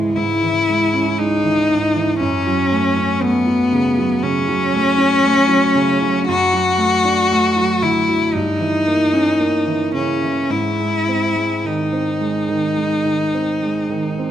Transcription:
0.00 0.13 C#2 soft
0.00 0.16 G#2 soft
0.00 0.43 E3 soft
0.00 0.17 G#3 soft
0.00 0.69 G#3 soft
0.00 0.94 C#4 soft
0.16 0.58 G#2 soft
0.16 1.20 E4 medium
0.43 0.83 E3 soft
0.69 1.09 G#3 soft
0.94 1.34 C#4 soft
1.18 1.60 G#3 soft
1.18 2.20 D#4 medium
1.44 1.85 E3 soft
1.70 2.11 G#2 soft
1.95 2.21 E3 soft
2.20 4.19 F#2 soft
2.20 3.24 C#4 medium
2.47 2.87 F#3 soft
2.72 3.12 A3 soft
2.97 3.37 C#4 soft
3.22 3.63 A3 soft
3.22 4.25 B3 medium
3.47 3.88 F#3 soft
3.72 4.13 C#3 soft
3.98 4.38 F#3 soft
4.23 4.64 C#3 soft
4.23 6.28 C#4 medium
4.48 4.88 F#3 soft
4.74 5.14 A3 soft
4.98 5.39 C#4 soft
5.23 5.65 A3 soft
5.48 5.91 F#3 soft
5.75 6.18 C#3 soft
6.02 6.29 F#3 soft
6.28 8.30 F#2 soft
6.28 7.84 F#4 medium
6.53 6.95 F#3 soft
6.78 7.20 A3 soft
7.04 7.46 D4 soft
7.31 7.72 A3 soft
7.56 7.98 F#3 soft
7.82 8.24 D3 soft
7.82 8.35 E4 medium
8.09 8.35 F#3 soft
8.34 10.47 G2 soft
8.34 9.93 D#4 medium
8.60 9.02 E3 soft
8.87 9.29 A#3 soft
9.13 9.56 C#4 soft
9.40 9.83 A#3 soft
9.67 10.11 E3 soft
9.94 10.39 C#3 soft
9.94 10.52 C#4 soft
10.22 10.51 E3 soft
10.50 12.74 G#2 soft
10.50 11.67 E4 medium
10.80 11.26 G#3 soft
11.08 11.54 C4 soft
11.36 11.82 G#3 soft
11.64 12.10 D#3 soft
11.64 14.30 D#4 soft
11.92 12.38 C4 soft
12.21 12.67 G#3 soft
12.49 12.94 D#3 soft
12.77 13.23 G#3 soft
13.05 13.51 D#3 soft
13.34 13.79 C4 soft
13.62 14.07 G#3 soft
13.90 14.30 D#3 soft
14.18 14.30 C4 soft

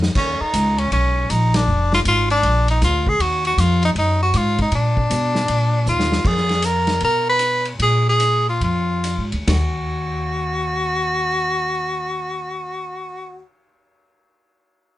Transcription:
0.00 0.14 F2 medium
0.00 snare medium
0.15 0.38 D#2 medium
0.15 0.42 C#4 medium
0.15 kick medium
0.15 crash medium
0.40 0.81 D#4 medium
0.40 muted upright bass stroke soft
0.54 0.91 C#2 medium
0.54 hi-hat pedal medium
0.54 ride medium
0.78 0.92 C#4 medium
0.78 ride soft
0.91 1.28 B1 medium
0.91 1.32 C#4 medium
0.91 ride medium
1.29 1.67 A#1 medium
1.29 1.57 D#4 medium
1.29 hi-hat pedal soft
1.29 ride medium
1.54 1.93 D4 medium
1.54 snare medium
1.54 ride medium
1.67 2.05 F1 medium
1.92 2.00 F4 medium
1.92 snare medium
2.05 2.42 G#1 medium
2.05 2.30 F4 medium
2.05 hi-hat pedal medium
2.05 ride medium
2.30 2.66 D4 loud
2.30 ride soft
2.43 2.80 A#1 medium
2.43 ride medium
2.68 2.82 D#4 medium
2.68 ride soft
2.82 3.19 D2 medium
2.82 3.10 F4 medium
2.82 snare soft
2.82 hi-hat pedal medium
2.82 ride medium
3.07 3.23 G#4 medium
3.07 kick medium
3.19 3.57 D#2 medium
3.19 3.45 F#4 medium
3.19 ride medium
3.45 3.61 F#4 medium
3.45 ride soft
3.57 3.95 F2 medium
3.57 3.83 F4 medium
3.57 hi-hat pedal medium
3.57 ride medium
3.83 3.90 D#4 medium
3.83 ride soft
3.95 4.33 F#2 medium
3.95 4.20 D#4 medium
3.95 ride medium
4.22 4.38 F#4 medium
4.34 4.71 G#2 medium
4.34 4.60 F4 medium
4.34 hi-hat pedal soft
4.34 ride medium
4.58 4.73 D#4 medium
4.58 kick medium
4.58 ride soft
4.72 5.09 A#2 medium
4.72 5.84 D4 medium
4.72 ride medium
4.97 kick medium
5.10 5.47 B2 medium
5.10 hi-hat pedal medium
5.10 ride medium
5.35 snare soft
5.48 5.85 A#2 medium
5.48 ride medium
5.86 6.23 D#2 medium
5.86 6.28 F4 medium
5.86 hi-hat pedal medium
6.00 snare medium
6.12 snare medium
6.24 6.97 F2 medium
6.24 6.67 G#4 medium
6.24 kick medium
6.24 crash medium
6.37 snare soft
6.49 snare soft
6.49 ride soft
6.62 7.02 A#4 medium
6.62 hi-hat pedal medium
6.62 ride medium
6.87 snare soft
6.87 ride soft
7.00 7.76 B2 medium
7.00 7.26 A#4 loud
7.00 ride medium
7.29 7.68 B4 loud
7.39 hi-hat pedal soft
7.39 ride medium
7.65 ride soft
7.79 8.57 A#2 medium
7.79 8.05 G#4 medium
7.79 ride medium
8.09 8.46 G#4 medium
8.20 hi-hat pedal medium
8.20 ride medium
8.49 8.62 F4 medium
8.61 9.14 F2 medium
8.61 9.30 F4 medium
8.61 ride soft
9.04 hi-hat pedal soft
9.04 ride medium
9.18 9.32 G#2 medium
9.32 9.47 D2 medium
9.32 ride soft
9.47 13.41 D#2 medium
9.47 13.43 F#4 medium
9.47 snare medium
9.47 floor tom loud
9.47 ride bell medium

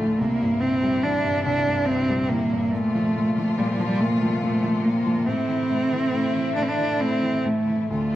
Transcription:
0.00 0.16 D2 medium
0.00 0.22 A2 medium
0.00 0.18 D3 medium
0.00 0.22 D3 medium
0.00 0.22 F3 soft
0.00 0.18 A3 medium
0.00 0.20 A3 medium
0.00 0.18 F4 medium
0.19 1.45 C2 medium
0.19 5.23 A#2 medium
0.19 2.70 C3 medium
0.19 0.62 A#3 medium
0.19 2.70 E4 medium
0.42 1.24 G2 soft
0.61 1.87 C3 soft
0.61 1.05 C4 medium
0.84 2.08 G3 soft
1.03 2.29 E3 medium
1.03 1.45 D4 medium
1.25 1.65 G2 soft
1.45 2.69 C2 medium
1.45 1.88 D4 medium
1.67 2.50 G2 soft
1.86 2.70 C3 medium
1.86 2.30 C4 medium
2.09 2.71 G3 medium
2.29 2.72 E3 medium
2.29 2.73 A#3 medium
2.52 2.72 G2 medium
2.71 3.14 A#2 medium
2.71 7.86 C3 medium
2.71 3.59 A3 medium
2.71 5.24 F4 medium
2.95 3.36 F3 medium
3.16 3.57 A#2 medium
3.38 3.78 F3 medium
3.58 3.99 A#2 medium
3.58 3.69 G3 medium
3.68 3.73 A3 soft
3.72 3.82 G3 medium
3.79 4.21 F3 medium
3.79 3.87 F3 medium
3.86 4.02 G3 medium
4.00 4.42 A#2 medium
4.00 4.10 A3 medium
4.08 4.15 A#3 medium
4.13 4.25 A3 medium
4.22 4.63 F3 soft
4.22 4.28 G3 soft
4.22 4.40 A3 medium
4.41 4.84 A#2 medium
4.41 4.86 A3 medium
4.64 5.05 F3 soft
4.84 5.26 A#2 medium
4.84 5.28 A#3 medium
5.07 5.27 F3 soft
5.25 5.68 A2 medium
5.25 7.88 A3 medium
5.25 6.54 C4 medium
5.25 7.87 E4 medium
5.48 5.91 E3 soft
5.70 6.12 A2 medium
5.92 6.34 E3 soft
6.13 6.56 A2 soft
6.36 6.77 E3 soft
6.55 6.99 A2 medium
6.55 6.64 D4 medium
6.63 6.70 C4 medium
6.69 7.03 D4 medium
6.79 7.20 E3 soft
7.00 7.44 A2 soft
7.00 7.47 C4 medium
7.22 7.66 E3 soft
7.45 7.89 A2 soft
7.45 7.90 A3 medium
7.67 7.90 E3 soft
7.90 8.15 D2 soft
7.90 8.15 D3 medium
7.90 8.15 A3 medium
7.90 8.15 C4 medium
7.90 8.15 F4 medium

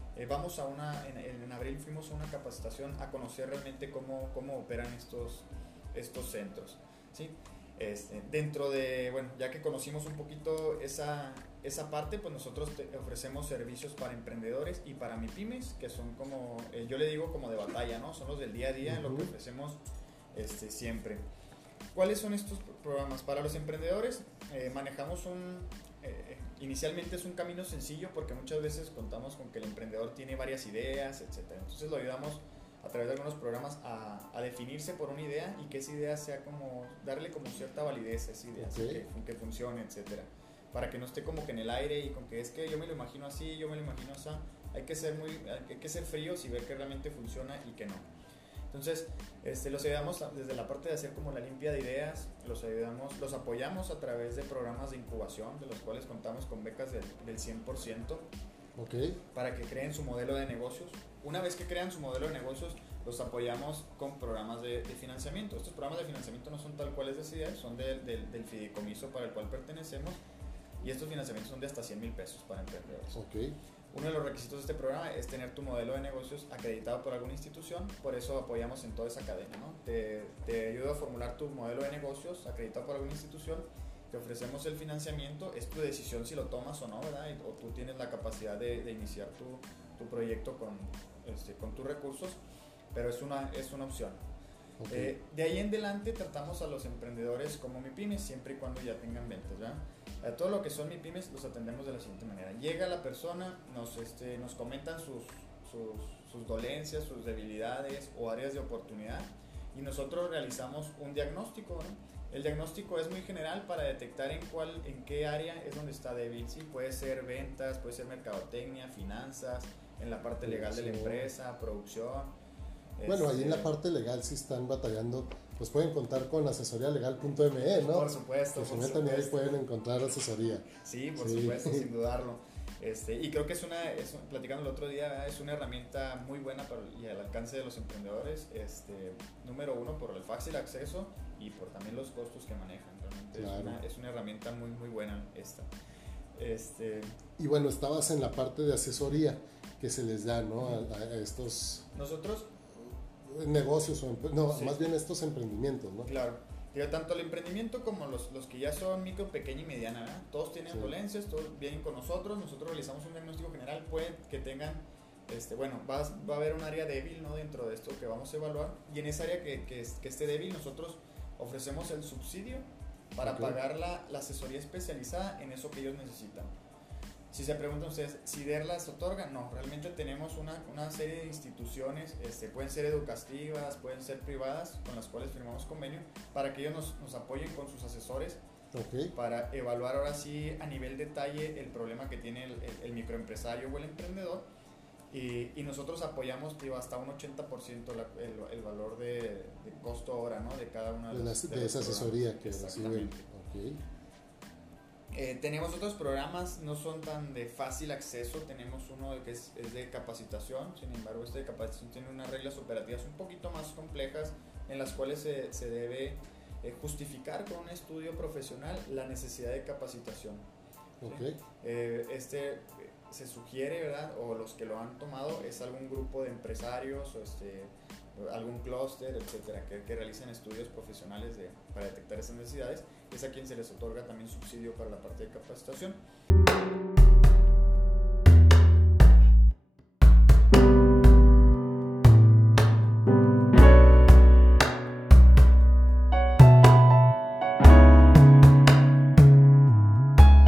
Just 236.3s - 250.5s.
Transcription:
236.30 236.44 E2 loud
236.30 239.02 F#3 medium
236.30 239.01 G3 medium
236.30 239.02 D4 medium
236.47 cajon slap loud
236.74 cajon slap soft
236.97 238.22 E1 loud
236.97 cajon bass medium
237.24 cajon bass medium
237.47 cajon slap soft
237.75 cajon slap soft
238.26 238.97 E2 loud
238.26 cajon bass medium
238.51 cajon slap medium
238.76 cajon slap soft
239.00 239.49 A1 loud
239.00 cajon bass loud
239.51 cajon slap soft
239.79 cajon slap soft
240.02 241.00 A1 loud
240.02 cajon bass medium
240.29 cajon bass loud
240.52 242.01 C3 medium
240.52 242.01 G3 medium
240.52 242.02 B3 medium
240.52 cajon slap loud
240.80 cajon slap soft
241.04 241.53 A1 loud
241.04 cajon bass medium
241.31 cajon slap soft
241.54 cajon slap soft
241.82 cajon slap soft
242.05 243.54 A2 medium
242.05 cajon bass medium
242.58 cajon slap loud
242.83 cajon slap soft
243.07 243.54 C3 soft
243.07 243.54 G3 soft
243.07 243.54 B3 soft
243.07 cajon slap soft
243.24 cajon slap soft
243.41 cajon slap soft
243.53 247.58 B2 medium
243.53 247.59 B3 medium
243.58 244.07 B1 loud
243.58 243.65 C#4 medium
243.58 247.62 A4 medium
243.58 cajon bass loud
243.63 247.64 D4 medium
243.63 246.11 C#5 medium
243.85 cajon slap soft
244.08 244.57 B1 loud
244.08 cajon bass loud
244.36 cajon slap soft
244.60 cajon slap loud
244.87 cajon slap soft
245.11 246.36 B1 loud
245.11 cajon bass loud
245.37 cajon bass medium
245.61 cajon slap soft
245.88 cajon slap soft
246.12 246.39 C#5 medium
246.12 246.38 F#5 medium
246.39 247.11 B2 loud
246.39 246.62 E5 medium
246.39 246.62 A5 medium
246.39 cajon bass loud
246.63 246.89 F#5 medium
246.63 246.89 B5 medium
246.63 cajon slap loud
246.90 247.39 E5 medium
246.90 247.39 A5 medium
246.90 cajon slap soft
247.41 247.68 C#5 medium
247.41 247.90 F#5 medium
247.60 250.47 C#3 medium
247.60 250.47 B3 medium
247.64 248.13 C#2 loud
247.64 250.47 D#4 medium
247.64 250.47 E4 medium
247.64 cajon bass loud
247.70 250.47 C#5 medium
247.92 cajon slap soft
248.15 249.13 C#3 loud
248.15 cajon bass loud
248.43 cajon bass loud
248.67 cajon slap loud
248.94 cajon slap soft
249.18 249.70 C#3 loud
249.18 cajon bass medium
249.45 cajon slap soft
249.67 249.97 G#2 loud
249.67 cajon slap soft
249.95 250.18 C#3 loud
249.95 cajon slap soft
250.18 250.47 C#2 loud
250.18 250.44 G#5 medium
250.18 cajon bass loud

